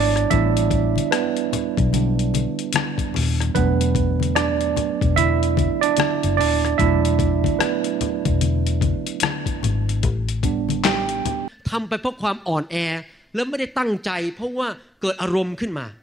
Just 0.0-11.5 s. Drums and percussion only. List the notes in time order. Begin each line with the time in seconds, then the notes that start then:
0.16 cross-stick, closed hi-hat
0.30 kick, closed hi-hat, muted conga
0.57 closed hi-hat
0.71 kick, closed hi-hat, muted conga
0.96 closed hi-hat, high conga
1.12 cross-stick, closed hi-hat, muted conga
1.37 closed hi-hat
1.53 closed hi-hat, muted conga, low conga
1.77 kick, closed hi-hat
1.93 closed hi-hat, high conga
2.19 closed hi-hat
2.34 closed hi-hat, muted conga, high conga
2.59 closed hi-hat
2.73 cross-stick, closed hi-hat, muted conga, high conga
2.98 kick, closed hi-hat
3.14 open hi-hat, muted conga, low conga
3.40 cross-stick, closed hi-hat
3.55 kick, closed hi-hat
3.81 closed hi-hat
3.95 kick, closed hi-hat
4.20 closed hi-hat, high conga
4.36 cross-stick, closed hi-hat
4.61 closed hi-hat
4.76 closed hi-hat, muted conga, low conga
5.01 kick, closed hi-hat
5.17 closed hi-hat, high conga
5.43 closed hi-hat
5.57 kick, closed hi-hat, muted conga, high conga
5.83 closed hi-hat
5.97 cross-stick, closed hi-hat, muted conga, high conga
6.23 closed hi-hat
6.38 open hi-hat, muted conga, low conga
6.65 cross-stick, closed hi-hat
6.79 kick, closed hi-hat
7.05 closed hi-hat
7.19 kick, closed hi-hat, muted conga
7.44 kick, closed hi-hat, high conga
7.61 cross-stick, closed hi-hat, muted conga
7.84 closed hi-hat
8.01 closed hi-hat, low conga
8.25 kick, closed hi-hat
8.41 closed hi-hat, muted conga, high conga
8.67 closed hi-hat
8.81 kick, closed hi-hat, muted conga, high conga
9.07 closed hi-hat
9.20 cross-stick, closed hi-hat, high conga
9.46 kick, closed hi-hat
9.63 closed hi-hat, muted conga, low conga
9.89 closed hi-hat
10.03 kick, closed hi-hat, muted conga
10.29 closed hi-hat
10.43 kick, closed hi-hat, muted conga
10.69 closed hi-hat, high conga
10.84 snare, clap, closed hi-hat
11.09 closed hi-hat
11.25 closed hi-hat, low conga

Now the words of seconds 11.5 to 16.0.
ทำไปเพราะความอ่อนแอแล้วไม่ได้ตั้งใจ เพราะว่าเกิดอารมณ์ขึ้นมา